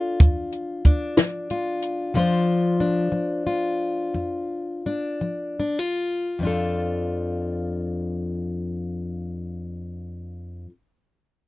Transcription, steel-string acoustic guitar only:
Already playing: D4 F4 A4
0.21 F2
0.86 D4
1.17 F3
1.51 F4
2.14 F2 F3 D4 F4 C5
2.80 D4
3.12 F3
3.47 F4
4.14 F2
4.86 D4
5.21 F3
5.60 D4
5.79 F4
6.39 F2 F3 D4
6.45 F4 A4

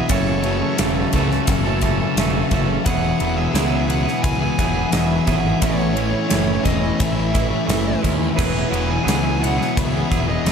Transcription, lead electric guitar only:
0.11 C#5
2.85 F#5
3.37 E5
3.90 F#5
4.23 G#5
4.93 E5
5.63 C#5
6.65 D#5
7.01 E5
8.37 B4
8.90 G#5
9.43 F#5
9.78 E5
10.29 D#5

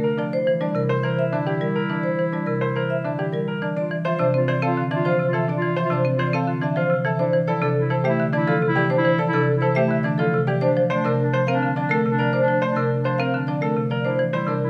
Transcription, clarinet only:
Already playing: D4
0.33 E4
3.76 F4
4.07 F4
4.37 F4
4.66 F4
4.96 F4
5.26 F4
5.57 F4
5.85 F4
6.15 F4
6.45 F4
6.75 F4
7.20 E4
7.49 E4
7.78 E4
8.09 E4
8.38 E4
8.68 E4
8.98 E4
9.29 E4
9.58 E4
9.88 E4
10.17 E4
10.62 D4
10.92 D4
11.22 D4
11.52 D4
11.81 D4
12.11 D4
12.42 D4
12.71 D4
13.02 D4
13.32 D4
13.61 D4
14.05 E4
14.35 E4
14.65 E4

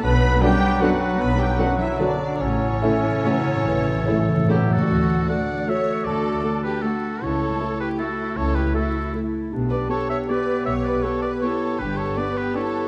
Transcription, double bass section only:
0.03 B1
1.20 B1
2.41 A1
3.67 A1
4.90 D2
6.05 D2
7.22 C#2
8.37 C#2
9.53 B1
10.66 B1
11.80 G1

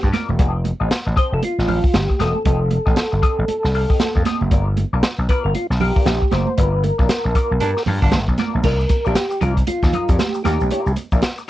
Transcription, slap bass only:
0.03 G2
0.29 E1
0.39 F1
0.81 A1
1.07 A1
1.32 F1
1.43 muted slap bass stroke
1.58 A1
1.94 G1
2.20 E1
2.46 F1
2.87 A1
3.13 G1
3.39 A1
3.49 muted slap bass stroke
3.64 C2
4.16 F2
4.41 F#1
4.51 G1
4.93 B1
5.18 B1
5.45 G1
5.55 muted slap bass stroke
5.70 B1
6.06 A#1
6.32 F#1
6.58 G1
6.99 B1
7.25 A#1
7.51 B1
7.62 G2
7.87 G2
8.03 G1
8.14 G1
8.28 B1
8.55 A#1
8.64 C2
9.06 A#1
9.42 C2
9.68 muted slap bass stroke
9.83 D#2
10.09 F2
10.46 D#2
10.61 B1
10.86 C2
11.12 A#1

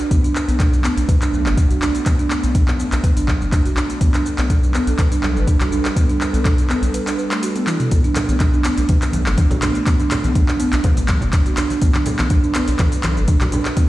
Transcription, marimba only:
0.11 B3
0.24 D4
0.48 B3
0.59 D4
0.84 B3
0.97 D4
1.08 B4
1.21 D4
1.33 F#3
1.57 D4
1.70 F#4
1.81 D4
2.06 B3
2.19 D4
2.43 B3
2.55 D4
2.79 B3
2.92 D4
3.04 B4
3.17 D4
3.28 F#3
3.52 D4
3.65 F#4
3.76 D4
4.01 B3
4.14 D4
4.38 B3
4.50 D4
4.74 B3
4.87 D4
4.99 B4
5.12 D4
5.23 F#3
5.47 D4
5.60 F#4
5.72 D4
5.96 B3
6.09 D4
6.34 B3
6.69 B3
6.82 D4
6.94 B4
7.06 D4
7.18 B4
7.31 A3
7.42 F#4
7.56 B3
7.67 E4
7.91 B3
8.04 D4
8.29 B3
8.53 D4
8.65 B3
8.78 D4
8.89 B4
9.14 F#3
9.38 D4
9.51 F#4
9.62 D4
9.87 B3
10.00 D4
10.24 B3
10.35 D4
10.49 D4
10.60 B3
10.73 D4
10.84 B4
11.09 F#3
11.33 D4
11.46 F#4
11.57 D4
11.82 B3
11.95 D4
12.19 B3
12.30 D4
12.43 D4
12.55 B3
12.68 D4
12.79 B4
13.04 F#3
13.28 D4
13.41 F#4
13.52 D4
13.77 B3

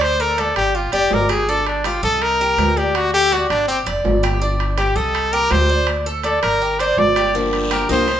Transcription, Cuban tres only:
Already playing: D5
0.20 A4
0.38 D5
0.75 G4
0.93 D5
1.29 G4
1.49 D4
1.85 G4
2.03 D#5
2.41 G4
2.77 D5
3.14 A4
3.32 D5
3.68 G4
3.86 D5
4.23 G4
4.42 D4
4.78 G4
4.96 D#5
5.33 G4
5.69 D5
6.06 A4
6.24 D5
6.62 G4
6.80 D5
7.17 G4
7.35 D4
7.71 G4
7.89 D#5

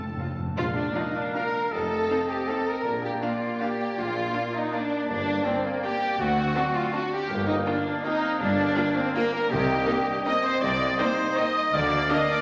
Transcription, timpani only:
0.01 F2
0.09 F2
0.17 F2
0.24 F2
0.32 F2
0.39 F2
0.46 F2
0.56 A#2

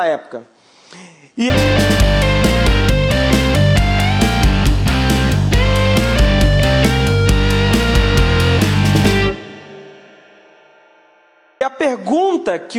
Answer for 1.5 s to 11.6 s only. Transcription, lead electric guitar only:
1.55 C5
1.77 D5
2.02 D5
2.23 C5
2.66 A#4
2.90 C5
3.12 D5
3.31 C5
3.55 D5
3.76 F5
4.00 G5
5.54 C5
6.16 D5
6.60 D5
6.83 A#4
9.06 G4

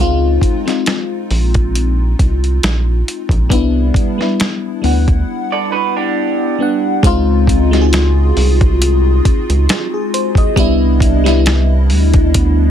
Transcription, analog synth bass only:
0.00 C#2
1.30 A#1
2.20 C2
2.63 A#1
3.30 A#1
3.51 C2
4.84 D2
7.04 C#2
8.37 C2
9.26 C#2
9.49 C#2
10.57 C2
11.90 D2

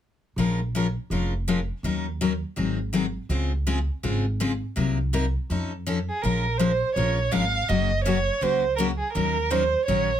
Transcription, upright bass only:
0.36 A#1
1.10 F1
1.83 D#2
2.57 G#1
3.29 C#2
4.03 G#1
4.77 C2
5.50 F2
6.23 A#1
6.96 A#1
7.32 G#1
7.69 F#1
8.41 C#2
9.15 D#2
9.88 A#1

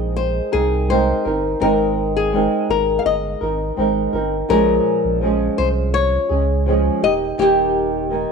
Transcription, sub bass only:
Already playing: A#1
0.53 C2
1.26 G1
1.61 G#1
2.69 G#1
3.05 G1
3.42 G#1
3.78 G#1
4.14 G1
4.50 A#1
5.05 A#1
5.58 C2
6.30 C#2
7.03 D#1
7.39 D#1

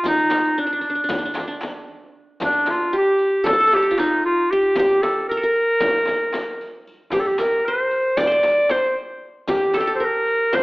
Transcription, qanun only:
Already playing: F4 G4
0.06 D#4
0.31 D#4
0.58 D4
0.67 D4
0.73 D4
0.81 D4
0.90 D4
0.95 D4
1.04 D4
1.11 D4
1.18 D4
1.25 D4
1.34 D4
1.40 D4
1.48 D4
2.42 D4
2.93 G4
3.44 A4
3.53 A4
3.60 A4
3.67 A4
3.76 A4
3.83 A4
3.91 F4
3.99 D#4
4.53 G4
4.79 G4
5.31 A#4
5.37 A4
5.43 A#4
7.13 G4
7.40 A#4
7.68 C5
8.21 D5
8.27 C5
8.32 D5
8.71 C5
9.48 G4
9.74 A4
9.81 G4
9.87 A4
10.00 A#4
10.53 C5

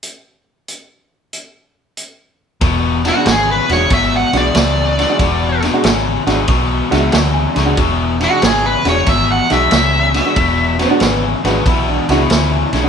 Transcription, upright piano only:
3.05 D4 F#4
3.16 G#3 D4 F#4
3.70 G#3 D4 F#4
4.34 G#3 D4 F#4
4.99 D4 F#4
5.09 G#3 D4 F#4
5.63 D4 F#4
5.73 G#3 D4 F#4
6.27 G#3 D4 F#4
6.91 G#3 D4 F#4 E5
7.12 F#5
7.34 G#5
7.54 D4 G#4 B5
7.65 G#3 D4 F#4
8.20 D4 F#4
8.30 G#3 D4 F#4
8.85 G#3 D4 F#4
9.50 G#3 D4 F#4
10.14 D4 F#4
10.26 G#3 D4 F#4
10.79 D4 F#4
10.91 G#3 D4 F#4
11.45 G#3 D4 F#4
12.10 G#3 D4 F#4
12.73 D4 G#4
12.83 G#3 D4 F#4

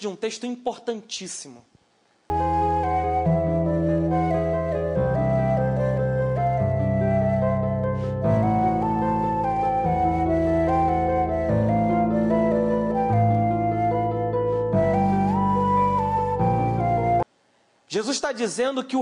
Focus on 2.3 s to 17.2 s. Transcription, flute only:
Already playing: G#5
2.84 F#5
3.26 E5
3.66 D5
4.10 F#5
4.31 E5
4.72 D5
4.95 C5
5.15 E5
5.57 C5
5.77 D5
5.97 C5
6.37 F5
6.57 E5
8.22 E5
8.43 F#5
8.82 A5
9.44 G5
9.86 F#5
10.28 E5
10.69 G5
10.89 F#5
11.29 E5
11.49 D5
11.69 F5
12.11 D5
12.30 E5
12.52 D5
12.94 G5
13.13 F5
14.73 E5
14.94 G5
15.35 B5
15.99 A5
16.38 G5
16.80 F5

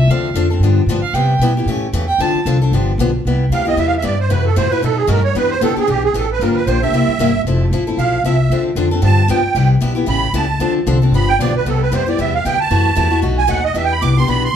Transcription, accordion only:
3.52 F5
3.68 D#5
3.79 E5
3.87 F5
3.97 E5
4.04 D5
4.20 C5
4.30 B4
4.46 A4
4.57 C5
4.70 B4
4.84 A4
4.97 G#4
5.08 A#4
5.24 C#5
5.36 B4
5.50 C5
5.63 A4
5.79 G#4
5.90 G4
6.04 G#4
6.17 A4
6.32 B4
6.42 A#4
6.56 B4
6.67 C5
6.82 E5
7.99 F5
8.25 E5
9.05 A5
9.30 G5
10.09 B5
10.35 A5
11.15 B5
11.28 G5
11.41 D5
11.56 B4
11.68 A4
11.82 B4
11.94 C5
12.09 D5
12.20 E5
12.34 F5
12.46 G5
12.60 A5
13.38 G#5
13.49 F#5
13.65 D#5
13.76 E5
13.85 G5
13.92 B5
14.02 D6
14.17 C6
14.29 B5
14.45 C6

